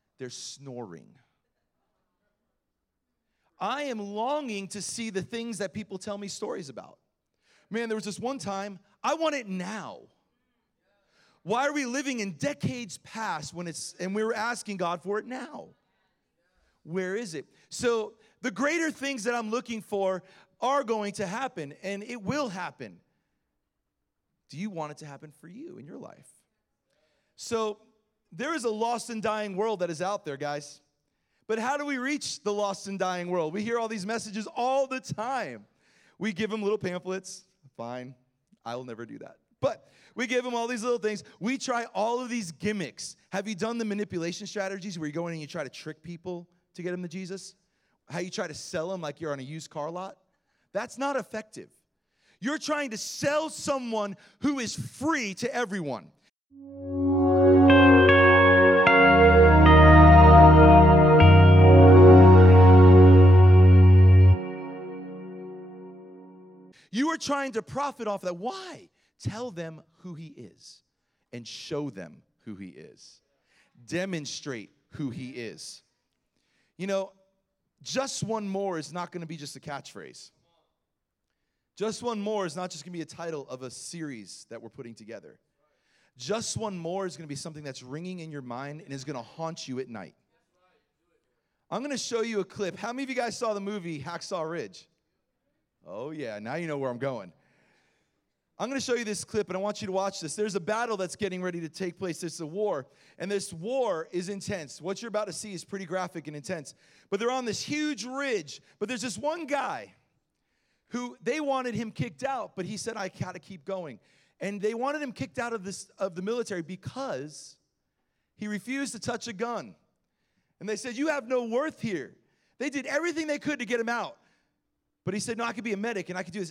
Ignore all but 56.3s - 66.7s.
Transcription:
56.49 58.82 F#2 medium
56.49 61.20 F#3 medium
56.49 59.79 C#4 medium
56.49 61.21 F#4 medium
56.73 58.85 F#4 medium
57.26 61.20 A#4 medium
57.70 58.08 C5 medium
58.09 58.86 C#5 medium
58.85 61.16 D#2 medium
58.85 61.20 D#3 medium
58.85 59.66 F5 loud
58.97 61.20 D#4 medium
59.16 61.20 F5 medium
59.16 61.19 A#5 medium
59.66 60.78 D#5 medium
61.20 64.32 F#2 medium
61.20 64.40 F#3 medium
61.20 64.32 C#4 medium
61.20 64.40 F#4 medium
61.20 64.32 A#4 medium
61.29 64.30 F#4 medium
61.43 64.31 A#4 medium

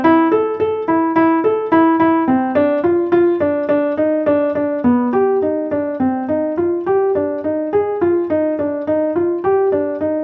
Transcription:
0.04 0.26 E4 medium
0.32 0.53 A4 medium
0.60 0.82 A4 medium
0.88 1.10 E4 medium
1.16 1.37 E4 medium
1.44 1.66 A4 medium
1.72 1.93 E4 medium
2.00 2.21 E4 medium
2.28 2.49 C4 medium
2.55 2.77 D4 medium
2.84 3.06 F4 medium
3.12 3.34 F4 medium
3.40 3.62 D4 medium
3.69 3.91 D4 medium
3.97 4.20 D#4 medium
4.26 4.49 D4 medium
4.55 4.78 D4 medium
4.84 5.07 B3 medium
5.13 5.36 G4 medium
5.42 5.65 D#4 soft
5.71 5.94 D4 medium
6.00 6.22 C4 soft
6.28 6.51 D#4 medium
6.57 6.80 F4 soft
6.86 7.09 G4 medium
7.15 7.37 D4 medium
7.44 7.66 D#4 soft
7.73 7.95 G#4 medium
8.01 8.23 F4 medium
8.30 8.52 D#4 medium
8.59 8.81 D4 medium
8.87 9.09 D#4 medium
9.16 9.38 F4 medium
9.44 9.66 G4 medium
9.72 9.94 D4 medium
10.01 10.23 D#4 medium

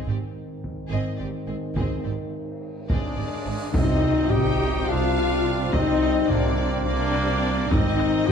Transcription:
0.00 3.42 G#2 medium
0.00 3.43 D#3 medium
0.00 2.87 C4 medium
0.00 2.87 D#4 medium
0.07 0.15 G#1 soft
0.07 0.15 G#2 soft
0.07 0.15 C4 soft
0.07 0.16 G4 soft
0.07 0.16 D5 soft
0.64 taiko soft
0.89 1.00 G#1 medium
0.89 1.00 G#2 medium
0.89 1.18 C4 medium
0.89 1.17 G#4 medium
0.89 1.18 D#5 medium
1.18 1.29 G#1 soft
1.18 1.29 G#2 soft
1.18 1.28 C4 soft
1.18 1.27 G4 medium
1.18 1.26 D5 soft
1.47 1.57 G#1 soft
1.47 1.56 G#2 soft
1.47 1.56 C4 soft
1.47 1.56 G#4 soft
1.47 1.55 D#5 soft
1.75 1.83 G#1 medium
1.75 1.85 G#2 medium
1.75 2.02 C4 medium
1.75 2.03 G#4 soft
1.75 2.03 D#5 soft
1.75 taiko medium
1.75 cymbal swell soft
2.03 2.13 G#1 soft
2.03 2.13 G#2 soft
2.03 2.11 C4 soft
2.03 2.12 G4 soft
2.03 2.12 D5 soft
2.87 2.97 G#1 soft
2.87 2.98 G#2 soft
2.87 3.75 G#3 medium
2.87 3.16 C4 soft
2.87 3.70 D4 medium
2.87 3.71 D4 medium
2.87 3.16 G#4 soft
2.87 3.17 D5 medium
2.87 3.71 D5 medium
2.87 3.16 D#5 medium
2.87 taiko medium
3.18 3.26 G#1 soft
3.18 3.26 G#2 soft
3.18 3.26 C4 soft
3.18 3.26 G4 soft
3.18 3.26 D5 soft
3.45 3.54 G#1 soft
3.45 3.55 G#2 soft
3.45 3.53 C4 soft
3.45 3.54 G#4 soft
3.45 3.54 D#5 soft
3.72 4.25 C2 medium
3.72 4.25 C3 medium
3.72 7.67 G3 medium
3.72 4.32 C4 medium
3.72 7.67 C4 medium
3.72 4.30 D#4 loud
3.72 4.31 D#4 medium
3.72 4.29 D#5 medium
3.72 4.31 D#5 medium
3.72 taiko loud
3.72 tam-tam medium
3.72 sub drop medium
4.30 4.81 C2 medium
4.30 4.82 C3 medium
4.30 4.89 D#4 medium
4.30 4.88 G4 loud
4.30 4.88 G5 medium
4.30 4.88 G5 loud
4.30 taiko low-mid medium
4.87 5.63 C2 medium
4.87 5.63 C3 medium
4.87 5.72 D4 medium
4.87 5.73 F4 loud
4.87 5.55 F4 loud
4.87 5.73 F5 loud
5.72 6.23 C2 medium
5.72 6.22 C3 loud
5.72 6.30 C4 medium
5.72 6.28 D#4 loud
5.72 6.29 D#4 loud
5.72 6.28 D#5 loud
5.72 6.30 D#5 loud
5.72 taiko loud
6.29 6.79 C2 medium
6.29 6.79 C3 loud
6.29 6.84 A#3 medium
6.29 6.84 D4 medium
6.29 6.84 D4 loud
6.29 6.83 D5 medium
6.29 6.86 D5 loud
6.29 taiko low-mid medium
6.84 7.61 C2 medium
6.84 7.61 C3 medium
6.84 7.69 A#3 loud
6.84 7.69 D4 loud
6.84 7.68 D5 loud
6.84 7.70 D5 loud
7.14 taiko rim soft
7.70 8.21 G#1 medium
7.70 8.21 G#2 loud
7.70 8.31 D#3 medium
7.70 8.28 C4 loud
7.70 8.31 C4 loud
7.70 8.28 D#4 loud
7.70 8.27 D#5 loud
7.70 8.28 D#5 medium
7.70 taiko loud
8.00 taiko rim soft
8.27 8.31 G#1 loud
8.27 8.31 G#2 medium
8.27 8.31 D#4 loud
8.27 8.31 G4 loud
8.27 8.31 G5 loud

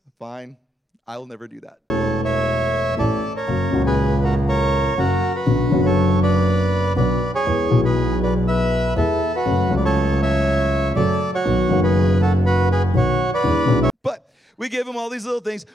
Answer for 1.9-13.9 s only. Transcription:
1.90 2.91 E1 medium
1.90 2.91 E2 medium
1.90 2.90 E3 medium
1.90 2.91 A3 soft
1.90 2.92 C#4 soft
1.90 2.21 A4 soft
1.90 2.93 A4 medium
1.90 2.21 C#5 medium
2.24 2.95 C#5 medium
2.24 2.95 E5 medium
2.97 3.19 A1 soft
2.97 3.19 A1 medium
2.97 3.19 A2 soft
2.97 3.18 E3 soft
2.97 3.18 A3 soft
2.97 3.19 C#4 soft
2.97 3.19 A4 soft
2.97 3.33 A4 soft
2.97 3.33 D5 medium
3.36 3.82 A#4 medium
3.36 3.82 C#5 medium
3.48 3.69 F#1 medium
3.48 3.69 F#2 soft
3.48 3.69 C#3 soft
3.48 3.69 F#3 soft
3.48 3.69 A#3 soft
3.48 3.69 F#4 soft
3.71 4.91 C#2 medium
3.71 4.91 A#2 soft
3.71 4.91 C#3 medium
3.71 4.90 F#3 soft
3.71 4.92 F#4 medium
3.86 4.20 G#4 soft
3.86 4.24 B4 medium
4.24 4.35 F#4 medium
4.24 4.35 A#4 medium
4.49 4.94 A#4 medium
4.49 4.99 C#5 medium
4.97 5.18 F#1 medium
4.97 5.18 F#2 soft
4.97 5.18 C#3 soft
4.97 5.18 F#3 soft
4.97 5.18 A#3 soft
4.97 5.18 F#4 soft
4.97 5.33 F#4 medium
4.97 5.36 A#4 medium
5.36 5.81 F#4 soft
5.36 5.86 B4 medium
5.46 5.68 B1 soft
5.46 5.68 B1 medium
5.46 5.68 B2 medium
5.46 5.67 D3 soft
5.46 5.68 F#3 soft
5.46 5.68 B3 soft
5.46 5.68 F#4 soft
5.70 6.90 F#1 medium
5.70 6.90 F#2 medium
5.70 6.89 D3 medium
5.70 6.90 F#3 soft
5.70 6.91 B3 medium
5.74 6.91 F#4 medium
5.86 6.20 A4 medium
5.86 6.20 C#5 medium
6.23 6.93 B4 medium
6.23 6.93 D5 medium
6.96 7.17 B1 medium
6.96 7.17 B1 soft
6.96 7.17 B2 soft
6.96 7.17 D3 soft
6.96 7.17 F#3 soft
6.96 7.17 B3 soft
6.96 7.17 F#4 soft
6.96 7.32 B4 medium
6.96 7.32 D5 medium
7.35 7.81 G#4 medium
7.35 7.81 C#5 medium
7.46 7.67 E2 medium
7.46 7.67 E2 soft
7.46 7.67 E3 soft
7.46 7.67 G#3 soft
7.46 7.67 B3 soft
7.46 7.68 G#4 soft
7.69 8.90 B1 medium
7.69 8.90 B2 medium
7.69 8.89 E3 medium
7.69 8.90 G#3 soft
7.69 8.90 B3 soft
7.73 8.91 G#4 medium
7.85 8.19 G#4 soft
7.85 8.19 B4 medium
8.23 8.34 B4 medium
8.23 8.34 D5 medium
8.48 8.94 B4 medium
8.48 8.94 E5 medium
8.96 9.17 E2 soft
8.96 9.17 E3 soft
8.96 9.17 G#3 soft
8.96 9.17 B3 soft
8.96 9.32 E4 soft
8.96 9.17 G#4 soft
8.96 9.35 A4 medium
9.35 9.75 F#4 soft
9.35 9.74 B4 medium
9.45 9.67 F#1 medium
9.45 9.67 F#2 soft
9.45 9.67 C#3 soft
9.45 9.67 F#3 soft
9.45 9.67 A3 soft
9.45 9.67 F#4 soft
9.69 10.89 C#2 medium
9.69 10.89 C#3 medium
9.69 10.89 F#3 soft
9.69 10.89 A3 soft
9.69 10.90 F#4 medium
9.77 9.84 D5 medium
9.85 10.19 A4 medium
9.85 10.21 C#5 medium
10.22 10.92 C#5 medium
10.22 10.92 E5 medium
10.96 11.17 F#1 soft
10.96 11.17 F#2 soft
10.96 11.17 C#3 soft
10.96 11.17 F#3 soft
10.96 11.17 A3 soft
10.96 11.17 F#4 soft
10.96 11.31 A4 medium
10.96 11.31 D5 medium
11.34 11.80 F#4 medium
11.34 11.80 C#5 medium
11.45 11.66 B1 soft
11.45 11.67 B1 medium
11.45 11.66 B2 soft
11.45 11.66 D#3 soft
11.45 11.66 F#3 soft
11.45 11.66 B3 soft
11.45 11.67 F#4 soft
11.69 12.88 F#1 medium
11.69 12.89 F#1 medium
11.69 12.88 F#2 medium
11.69 12.87 D#3 medium
11.69 12.88 F#3 soft
11.69 12.89 B3 soft
11.69 12.89 F#4 medium
11.83 12.18 G#4 medium
11.83 12.21 B4 medium
12.22 12.33 F#4 medium
12.22 12.32 A4 medium
12.46 12.69 F#4 medium
12.46 12.69 B4 medium
12.72 12.83 G#4 medium
12.72 12.82 B4 medium
12.94 13.15 B1 soft
12.94 13.16 B1 medium
12.94 13.15 B2 soft
12.94 13.15 D#3 soft
12.94 13.15 F#3 soft
12.94 13.15 B3 soft
12.94 13.15 F#4 soft
12.94 13.31 F#4 medium
12.94 13.30 C#5 medium
13.34 13.80 B4 medium
13.34 13.79 D5 medium
13.44 13.65 E2 medium
13.44 13.64 D3 soft
13.44 13.65 E3 soft
13.44 13.65 G#3 soft
13.44 13.65 B3 soft
13.44 13.65 E4 soft
13.66 13.90 B1 medium
13.66 13.90 B2 medium
13.66 13.90 D3 medium
13.66 13.90 G#3 soft
13.66 13.90 B3 medium
13.70 13.90 E4 medium
13.83 13.90 C#5 medium
13.83 13.90 E5 medium

